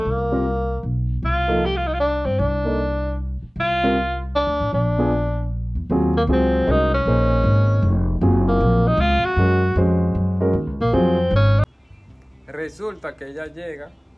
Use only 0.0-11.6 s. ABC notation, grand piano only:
X:1
M:3/4
L:1/8
Q:"Swing" 1/4=155
K:Cdor
V:1 name="Grand piano"
z [G,CFB] z4 | z [F,B,EA] z4 | z [B,EAd] z4 | z [G,CFB] z4 |
z [_CDF_A] z4 | [K:Ebdor] [G,CFA] z [G,CFA]2 [A,DGB] z | [B,EAc]4- [B,EAc] z | [G,CFA]4- [G,CFA] z |
[A,DGB] z [A,DGc]3 [A,DGB] | z2 [G,CFA] z3 |]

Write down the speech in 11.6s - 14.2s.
Resulta que ella llega